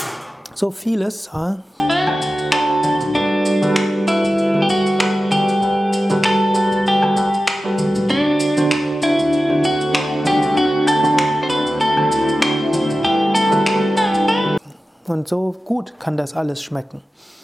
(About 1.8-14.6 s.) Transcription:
Already playing: D2 D3 D4 C5 F#5
1.90 F#4, shaker
2.07 D3 D4 F#4 C5, high conga, low woodblock
2.21 D2, kick, shaker
2.39 shaker
2.52 D3 D4 F#4 A4 C5, finger snap, shaker
2.83 D3 D4 F#4 C5, high conga, shaker
3.01 low conga, shaker
3.14 G1 G3 D4 F#4 A4 B4, kick, shaker
3.46 shaker
3.62 G3 F#4 A4 B4, high conga, shaker
3.76 G1, finger snap, shaker
4.07 G3 E4 F#4 A4 B4, kick, shaker
4.24 G1, kick, shaker
4.38 shaker
4.54 G3 F#4 A4 B4, high conga
4.62 G4
4.69 F#4, kick, shaker
4.86 shaker
4.99 G3 F#4 A4 B4, finger snap, shaker
5.30 D1 G3 F#4 G4 A4 B4, high conga, shaker
5.49 shaker
5.61 G1 G3 A4 B4 F#5, kick, shaker
5.93 shaker
6.09 G3 F#4 A4 B4, high conga, low conga, shaker
6.24 G1 A4, finger snap, shaker
6.54 G3 F#4 A4 B4, kick, shaker
6.71 G1, kick, shaker
6.86 G4, kick, shaker
7.02 G3 F#4 A4 B4, high conga, low woodblock
7.16 D1 G3 F#4 A4 B4, kick, shaker
7.34 shaker
7.47 finger snap, shaker
7.64 G3 F#4 A4 B4
7.78 D2, high conga, shaker
7.95 low conga, shaker
8.09 D2 D3 A3 C4 D4 F#4 C5 F#5, kick, shaker
8.40 shaker
8.56 D3 D4 F#4 C5, high conga, shaker
8.71 D2, finger snap, shaker
9.01 D3 D4 E4 F#4 C5, kick, shaker
9.18 D2, kick, shaker
9.33 shaker
9.48 D3 D4 F#4 C5, high conga
9.63 F#4, kick, shaker
9.81 shaker
9.93 D3 D4 F#4 C5, finger snap, shaker
10.24 C2 D3 D4 F#4 G4 C5, high conga, shaker
10.43 shaker
10.55 D2 D3 D4 E4 F#4 C5, kick, shaker
10.87 A4, low woodblock, shaker
11.03 D3 D4 F#4 C5, high conga, shaker
11.18 D2, finger snap, shaker
11.43 C5
11.48 D3 C4 D4 F#4 B4, kick, shaker
11.66 D2, kick, shaker
11.80 A4, shaker
11.96 D3 D4 F#4 C5, high conga, low woodblock
12.11 D2, kick, shaker
12.29 shaker
12.41 D3 D4 F#4 C5, finger snap, shaker
12.72 D3 D4 F#4 C5, high conga, shaker
12.89 low conga, shaker
13.03 G1 D3 G3 A3 B3 G4 A4 B4 F#5, kick, shaker
13.35 A4, shaker
13.51 G3 F#4 A4 B4, high conga, shaker
13.66 G1, finger snap, shaker
13.96 G3 G4 A4 B4 F#5, kick, shaker
14.13 G1, kick, shaker
14.28 B4, shaker
14.44 G3 F#4 A4 B4, high conga

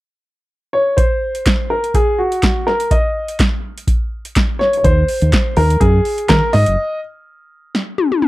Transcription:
0.73 C#5
0.97 C5, kick, closed hi-hat
1.35 closed hi-hat
1.46 kick, snare, clap, closed hi-hat
1.70 A#4
1.84 closed hi-hat
1.94 G#4, kick, closed hi-hat
2.18 F#4
2.32 closed hi-hat
2.42 kick, snare, clap, closed hi-hat
2.67 A#4, snare
2.80 closed hi-hat
2.91 D#5, kick, closed hi-hat
3.28 closed hi-hat
3.39 kick, snare, clap, closed hi-hat
3.78 closed hi-hat
3.88 kick, closed hi-hat
4.25 closed hi-hat
4.36 kick, snare, clap, closed hi-hat
4.59 C#5, snare
4.73 closed hi-hat
4.77 C#5
4.84 D#2 C5, kick, closed hi-hat
5.08 open hi-hat
5.22 D#2, closed hi-hat
5.32 kick, snare, clap, closed hi-hat
5.57 D#2 A#4, open hi-hat
5.70 closed hi-hat
5.80 F#2 G#4, kick, closed hi-hat
6.05 open hi-hat
6.18 closed hi-hat
6.29 D#3 A#4, kick, snare, clap, closed hi-hat
6.53 G#2 D#5, snare, open hi-hat
6.66 F#1, closed hi-hat
7.75 snare
7.98 high tom
8.12 high tom
8.22 mid tom

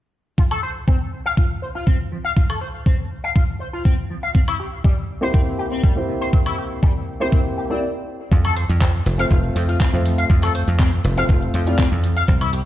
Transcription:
0.38 F4, kick
0.51 A4, high woodblock
0.63 C5
0.88 C4, kick
1.26 F5
1.37 F4, kick
1.62 C5
1.75 F4
1.87 C4, kick
2.12 F3
2.25 F5
2.37 F4, kick
2.50 A4, high woodblock
2.61 C5
2.86 C4, kick
3.24 F5
3.36 F4, kick
3.60 C5
3.73 F4
3.85 C4, kick
4.10 F3
4.23 F5
4.35 C4, kick
4.48 E4, high woodblock
4.60 G4
4.84 G3, kick
5.21 A#3 C4 E4 G4 C5
5.34 C4, kick
5.59 G4
5.72 C4
5.84 G3, kick
5.95 A#3 C4 E4 G4 C5
6.08 C3
6.21 C5
6.33 C4, kick
6.46 E4, high woodblock
6.58 G4
6.83 G3, kick
7.20 A#3 C4 E4 G4 C5
7.32 C4, kick
7.57 G4
7.70 A#3 C4 E4 G4 D5
8.32 F2 F4, kick, closed hi-hat, cabasa
8.45 A4, closed hi-hat, high woodblock
8.56 C5, open hi-hat, cabasa
8.69 F2, closed hi-hat, cabasa
8.81 C4, kick, clap, closed hi-hat, cabasa
8.94 closed hi-hat
9.06 F1, open hi-hat, cabasa
9.18 A3 C4 F4 C5 F5, closed hi-hat, cabasa
9.31 F1 F4, kick, closed hi-hat, cabasa
9.44 closed hi-hat
9.56 F2 C5, open hi-hat, cabasa
9.69 F4, closed hi-hat, cabasa
9.80 C4, kick, clap, closed hi-hat, cabasa
9.92 F2 A3 C4 F4 C5, closed hi-hat, cabasa
10.05 F3, open hi-hat, cabasa
10.18 F5, closed hi-hat, cabasa
10.30 F2 F4, kick, closed hi-hat, cabasa
10.43 A4, clap, closed hi-hat, high woodblock
10.55 C5, open hi-hat, cabasa
10.68 F2, closed hi-hat, cabasa
10.79 C4, kick, clap, closed hi-hat, cabasa
10.93 closed hi-hat
11.04 F1, open hi-hat, cabasa
11.17 A3 C4 F4 C5 F5, closed hi-hat, cabasa
11.29 F1 F4, kick, closed hi-hat, cabasa
11.42 closed hi-hat
11.54 F2 C5, open hi-hat, cabasa
11.66 A3 C4 E4 F4 D5, closed hi-hat, cabasa
11.79 C4, kick, clap, closed hi-hat, cabasa
11.92 F2, closed hi-hat, cabasa
12.04 F3, open hi-hat, cabasa
12.16 F5, closed hi-hat, cabasa
12.28 C2 C4, kick, closed hi-hat, cabasa
12.41 E4, closed hi-hat, high woodblock
12.53 G4, open hi-hat, cabasa

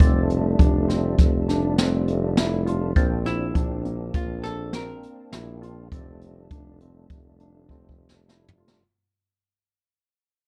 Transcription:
0.00 F1 G3 A3 C4 D4, kick, closed hi-hat
0.30 closed hi-hat
0.59 F1 D4, kick, closed hi-hat
0.88 C4, snare, closed hi-hat
1.18 F1, kick, snare, closed hi-hat
1.48 D4, snare, closed hi-hat
1.78 C4, snare, closed hi-hat
2.08 closed hi-hat
2.37 E4, snare, closed hi-hat
2.66 F4, closed hi-hat
2.96 A#1 A#3 C4 D4, kick, closed hi-hat
3.26 E4, snare, closed hi-hat
3.55 A#1 D4, kick, closed hi-hat
3.85 A#3, closed hi-hat
4.14 A#1 F4, kick, closed hi-hat
4.44 D4 A4, snare, closed hi-hat
4.73 C4 A#4, snare, closed hi-hat
5.03 closed hi-hat
5.32 A#1 E4, snare, closed hi-hat
5.62 F4, closed hi-hat
5.92 F1 G3 A3 C4 D4, kick, closed hi-hat
6.21 closed hi-hat
6.51 F1 D4, kick, closed hi-hat
6.80 C4, closed hi-hat
7.10 F1, kick, closed hi-hat
7.40 D4, closed hi-hat
7.69 C4, kick
7.89 kick
8.09 snare
8.28 E4, snare
8.48 floor tom
8.58 F4
8.68 snare

